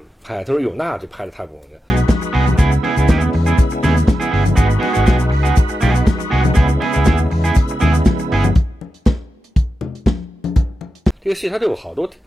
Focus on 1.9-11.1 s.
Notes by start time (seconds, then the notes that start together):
Already playing: B1 G#3 D#4 F#4 B4
1.96 muted clean electric guitar stroke, closed hi-hat, shaker
2.08 muted clean electric guitar stroke, kick, snare, closed hi-hat, high conga, shaker
2.22 muted clean electric guitar stroke, shaker
2.33 C2 B3 F#4 G#4, open hi-hat
2.46 muted clean electric guitar stroke, closed hi-hat, high conga, shaker
2.58 C#2 C#3 B3 E4 G#4, kick, closed hi-hat, muted conga, shaker
2.72 muted clean electric guitar stroke, shaker
2.83 B3 E4 G#4, open hi-hat, muted conga
2.97 C#2 B3 E4 G#4, closed hi-hat, shaker
3.08 D#2 B3 E4 G#4, kick, snare, closed hi-hat, high conga, shaker
3.21 muted clean electric guitar stroke, shaker
3.33 E2, muted clean electric guitar stroke, open hi-hat
3.46 B3 E4 G#4, closed hi-hat, shaker
3.58 kick, closed hi-hat, shaker
3.70 muted clean electric guitar stroke, shaker
3.83 D#2 B3 E4 G#4, open hi-hat, muted conga, low conga, shaker
3.95 muted clean electric guitar stroke, closed hi-hat, shaker
4.07 muted clean electric guitar stroke, kick, snare, closed hi-hat, high conga, shaker
4.20 B3 E4 G#4, shaker
4.31 G1 B3 E4 G#4, open hi-hat
4.44 muted clean electric guitar stroke, closed hi-hat, high conga, shaker
4.55 G#1 G#3 B3 D#4 F#4 G#4 B4, kick, closed hi-hat, muted conga, shaker
4.69 muted clean electric guitar stroke, shaker
4.79 B3 F#4 G#4, open hi-hat, muted conga
4.93 G#1 B3 F#4 G#4, closed hi-hat, shaker
5.05 B1 B3 F#4 G#4, kick, snare, closed hi-hat, high conga, shaker
5.18 muted clean electric guitar stroke, shaker
5.30 C#2, muted clean electric guitar stroke, open hi-hat
5.43 B3 F#4 G#4, closed hi-hat, shaker
5.56 kick, closed hi-hat, shaker
5.69 muted clean electric guitar stroke, shaker
5.81 B1 B3 F#4 G#4, open hi-hat, muted conga, low conga, shaker
5.95 muted clean electric guitar stroke, closed hi-hat, shaker
6.06 muted clean electric guitar stroke, kick, snare, closed hi-hat, high conga, shaker
6.19 muted clean electric guitar stroke, shaker
6.30 C2 B3 F#4 G#4, open hi-hat
6.43 muted clean electric guitar stroke, closed hi-hat, high conga, shaker
6.54 C#2 C#3 B3 E4 G#4, kick, closed hi-hat, muted conga, shaker
6.68 muted clean electric guitar stroke, shaker
6.80 B3 E4 G#4, open hi-hat, muted conga
6.93 C#2 B3 E4 G#4, closed hi-hat, shaker
7.05 D#2 B3 E4 G#4, kick, snare, closed hi-hat, high conga, shaker
7.18 muted clean electric guitar stroke, shaker
7.31 E2, muted clean electric guitar stroke, open hi-hat
7.44 B3 E4 G#4, closed hi-hat, shaker
7.55 kick, closed hi-hat, shaker
7.68 muted clean electric guitar stroke, shaker
7.80 D#2 B3 E4 G#4, open hi-hat, muted conga, low conga, shaker
7.94 muted clean electric guitar stroke, closed hi-hat, shaker
8.05 muted clean electric guitar stroke, kick, snare, closed hi-hat, high conga, shaker
8.19 muted clean electric guitar stroke, shaker
8.32 G1 B3 E4 G#4, open hi-hat
8.44 muted clean electric guitar stroke, closed hi-hat, high conga, shaker
8.55 kick, closed hi-hat, muted conga
8.81 muted conga
8.94 closed hi-hat
9.05 kick, snare, closed hi-hat, high conga
9.44 closed hi-hat
9.56 kick, closed hi-hat, muted conga
9.81 muted conga, low conga
9.95 closed hi-hat
10.06 kick, snare, closed hi-hat, high conga
10.44 closed hi-hat, high conga
10.56 kick, closed hi-hat, muted conga
10.81 muted conga
10.95 closed hi-hat
11.06 kick, snare, closed hi-hat, high conga